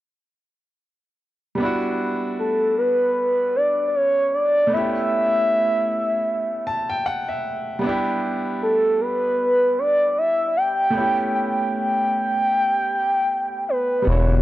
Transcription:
1.55 grand piano G3 B3
1.60 grand piano D4 E4
1.65 grand piano F#4
2.39 soft synth lead A4
2.78 soft synth lead B4
3.56 soft synth lead D5
3.95 soft synth lead C#5
4.34 soft synth lead D5
4.67 grand piano A3 B3
4.72 grand piano C#4 E4, soft synth lead E5
4.77 grand piano G4
6.67 grand piano A5
6.90 grand piano G5
7.06 grand piano F#5
7.29 grand piano E5
7.79 grand piano G3 B3
7.84 grand piano D4 E4
7.89 grand piano G4
8.62 soft synth lead A4
9.01 soft synth lead B4
9.79 soft synth lead D5
10.18 soft synth lead E5
10.57 soft synth lead G5
10.90 grand piano A3 B3
10.95 grand piano C#4 E4
11.00 grand piano G4
11.35 soft synth lead G5
13.69 soft synth lead B4
14.02 grand piano G3 B3
14.07 analog synth bass E1, ambient pad D3 G3 B3 E4, grand piano D4 E4, soft synth lead C#5
14.12 grand piano F#4

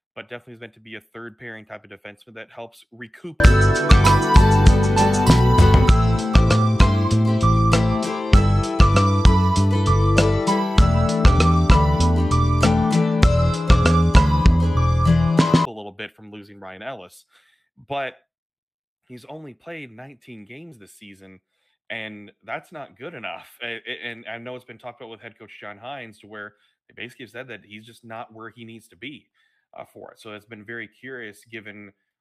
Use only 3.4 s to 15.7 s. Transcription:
Already playing: glockenspiel G6
3.43 fingered electric bass G1, ambient pad B2 A3 F#4, steel-string acoustic guitar G3 B3 F#4, synth bell E6, kick, closed hi-hat, tambourine, shaker
3.48 steel-string acoustic guitar A4
3.61 shaker
3.75 closed hi-hat, tambourine, shaker
3.89 fingered electric bass G1, steel-string acoustic guitar G3 B3 F#4 A4, synth bell D6, kick, cross-stick, shaker
4.04 synth bell B5, cross-stick, closed hi-hat, tambourine, shaker
4.22 shaker
4.34 fingered electric bass G1, steel-string acoustic guitar G3 B3, synth bell A5, kick, closed hi-hat, tambourine, shaker
4.39 steel-string acoustic guitar F#4 A4
4.51 shaker
4.65 steel-string acoustic guitar G3 B3 F#4 A4, kick, closed hi-hat, shaker
4.83 shaker
4.96 steel-string acoustic guitar G3 B3 F#4 A4, synth bell A5, closed hi-hat, tambourine, shaker
5.14 shaker
5.26 fingered electric bass B1, synth bell B5, snare, tambourine
5.58 fingered electric bass G1, steel-string acoustic guitar G3 B3 F#4 A4, mid tom, tambourine
5.74 floor tom
5.87 fingered electric bass A1, steel-string acoustic guitar A3 E4 G4 C5, synth bell E6, kick, closed hi-hat
6.19 closed hi-hat
6.33 fingered electric bass A1, steel-string acoustic guitar E4 G4 C5, synth bell D6, kick, cross-stick
6.50 fingered electric bass A2, cross-stick, closed hi-hat
6.79 fingered electric bass G2, steel-string acoustic guitar A3 E4 G4 C5, synth bell C6, kick, cross-stick, closed hi-hat
7.11 fingered electric bass A2, closed hi-hat
7.25 steel-string acoustic guitar E4 G4 C5
7.41 fingered electric bass A1, synth bell D6, closed hi-hat
7.72 steel-string acoustic guitar A3 E4 G4, cross-stick, closed hi-hat
7.76 steel-string acoustic guitar C5
8.03 steel-string acoustic guitar A3 E4 G4, closed hi-hat
8.07 steel-string acoustic guitar C5
8.33 fingered electric bass G1, steel-string acoustic guitar G3 E4 A4 B4, synth bell E6, kick, closed hi-hat
8.63 closed hi-hat
8.79 fingered electric bass G1, steel-string acoustic guitar E4 A4 B4, synth bell D6, kick, cross-stick
8.94 fingered electric bass G2, cross-stick, closed hi-hat
9.25 fingered electric bass F#2, steel-string acoustic guitar E4 A4 B4, synth bell B5, kick, closed hi-hat
9.56 fingered electric bass G2, closed hi-hat
9.71 steel-string acoustic guitar A4 B4
9.75 steel-string acoustic guitar E4
9.86 fingered electric bass G1, synth bell D6, closed hi-hat
10.17 steel-string acoustic guitar G3 E4 A4 B4, cross-stick, closed hi-hat
10.47 steel-string acoustic guitar G3 E4 A4 B4, synth bell B5, closed hi-hat
10.78 fingered electric bass E1, steel-string acoustic guitar E3 A3 D4 G4, synth bell E6, kick, closed hi-hat
11.09 closed hi-hat
11.24 fingered electric bass E1, steel-string acoustic guitar A3 D4 G4, synth bell D6, kick, cross-stick
11.38 fingered electric bass E2, cross-stick, closed hi-hat
11.70 fingered electric bass D2, steel-string acoustic guitar E3 A3 D4, synth bell B5, kick, cross-stick, closed hi-hat
11.75 steel-string acoustic guitar G4
12.00 fingered electric bass E2, closed hi-hat
12.16 steel-string acoustic guitar A3 D4 G4
12.31 fingered electric bass E1, synth bell D6, closed hi-hat
12.61 steel-string acoustic guitar E3 A3 D4 G4, cross-stick, closed hi-hat
12.91 steel-string acoustic guitar E3 A3 D4, closed hi-hat
12.95 steel-string acoustic guitar G4
13.22 fingered electric bass E1, steel-string acoustic guitar E3 D4 G#4 C5, synth bell E6, kick, closed hi-hat
13.54 closed hi-hat
13.68 fingered electric bass E1, steel-string acoustic guitar D4 G#4 C5, synth bell D6, kick, cross-stick
13.84 fingered electric bass E2, cross-stick, closed hi-hat
14.14 fingered electric bass D2, steel-string acoustic guitar E3 D4 G#4 C5, synth bell B5, kick, cross-stick, closed hi-hat
14.46 fingered electric bass E2, kick
14.60 steel-string acoustic guitar D4 G#4 C5
14.75 fingered electric bass E1, synth bell D6
15.05 steel-string acoustic guitar E3 D4 G#4 C5
15.37 steel-string acoustic guitar E3 D4 G#4 C5, synth bell B5, glockenspiel C6, snare
15.54 snare

